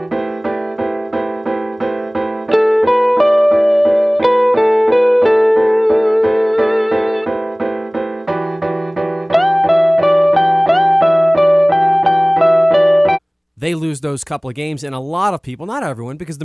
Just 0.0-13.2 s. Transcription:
0.11 upright piano A3 E4 G4 B4 C5
0.44 upright piano A3 E4 G4 B4 D5
0.78 upright piano A3 E4 G4 B4 C5
1.13 upright piano A3 E4 G4 B4 C5
1.46 upright piano A3 E4 G4 B4 C5
1.80 upright piano A3 E4 G4 B4 C5
2.15 upright piano A3 E4 G4 B4 C5
2.48 upright piano A3 E4 G4 B4 D5
2.53 electric slide guitar A4
2.83 upright piano A3 E4 G4 B4 C5
2.87 electric slide guitar B4
3.17 upright piano A3 E4 G4 B4 C5, electric slide guitar D5
3.51 upright piano A3 E4 G4 B4 D5
3.85 upright piano A3 E4 G4 B4 C5
4.19 upright piano A3 E4 G4 B4 C5
4.24 electric slide guitar B4
4.54 upright piano A3 E4 G4 B4 D5, electric slide guitar A4
4.87 upright piano A3 E4 G4 B4 C5
4.92 electric slide guitar B4
5.21 upright piano A3 E4 G4 B4 D5
5.25 electric slide guitar A4
5.56 upright piano A3 E4 G4 B4 C5
5.89 upright piano A3 E4 G4 B4 D5
6.23 upright piano A3 E4 G4 B4 C5
6.58 upright piano A3 E4 G4 B4 D5
6.91 upright piano A3 E4 G4 B4 C5
7.26 upright piano A3 E4 G4 B4 C5
7.60 upright piano A3 E4 G4 B4 C5
7.94 upright piano A3 E4 G4 B4 C5
8.27 upright piano E3 F#4 G4 B4 D5
8.62 upright piano E3 F#4 G4 B4 D5
8.96 upright piano E3 F#4 G4 B4 D5
9.30 upright piano E3 F#4 G4 B4 D5
9.34 electric slide guitar G5
9.64 upright piano E3 F#4 G4 B4 D5
9.69 electric slide guitar E5
9.98 upright piano E3 F#4 G4 B4 D5
10.03 electric slide guitar D5
10.33 upright piano E3 F#4 G4 B4 D5, electric slide guitar G5
10.66 upright piano E3 F#4 G4 B4 D5, electric slide guitar G5
11.01 upright piano E3 F#4 G4 B4 D5, electric slide guitar E5
11.35 upright piano E3 F#4 G4 B4 D5, electric slide guitar D5
11.68 upright piano E3 F#4 G4 B4 E5, electric slide guitar G5
12.03 upright piano E3 F#4 G4 B4 D5, electric slide guitar G5
12.36 upright piano E3 F#4 G4 B4 E5
12.41 electric slide guitar E5
12.70 upright piano E3 F#4 G4 B4 E5, electric slide guitar D5
13.05 upright piano E3 F#4 G4 B4 E5, electric slide guitar G5

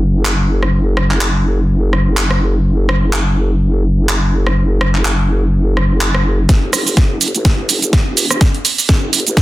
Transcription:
Already playing: wobble bass F#1
0.25 clap
0.63 cross-stick
0.97 cross-stick
1.11 clap
1.21 clap
1.93 cross-stick
2.17 clap
2.31 cross-stick
2.89 cross-stick
3.13 clap
4.09 clap
4.47 cross-stick
4.81 cross-stick
4.95 clap
5.05 clap
5.77 cross-stick
6.01 clap
6.14 cross-stick
6.49 wobble bass F#1, kick, snare, closed hi-hat, shaker
6.73 wobble bass F#1, cross-stick, open hi-hat, shaker
6.87 open hi-hat, shaker
6.97 wobble bass F#1, kick, snare, closed hi-hat, shaker
7.21 open hi-hat, shaker
7.28 closed hi-hat
7.34 wobble bass A1, closed hi-hat, shaker
7.45 kick, snare, closed hi-hat, shaker
7.69 wobble bass F#1, open hi-hat, shaker
7.82 closed hi-hat, shaker
7.93 kick, snare, closed hi-hat, shaker
8.06 wobble bass E1
8.17 open hi-hat, shaker
8.31 cross-stick, closed hi-hat, shaker
8.41 kick, snare, closed hi-hat, shaker
8.54 closed hi-hat
8.65 open hi-hat, shaker
8.78 open hi-hat, shaker
8.89 wobble bass F#1, kick, snare, closed hi-hat, shaker
9.13 open hi-hat, shaker
9.20 closed hi-hat
9.26 wobble bass A1, closed hi-hat, shaker
9.37 kick, snare, closed hi-hat, shaker

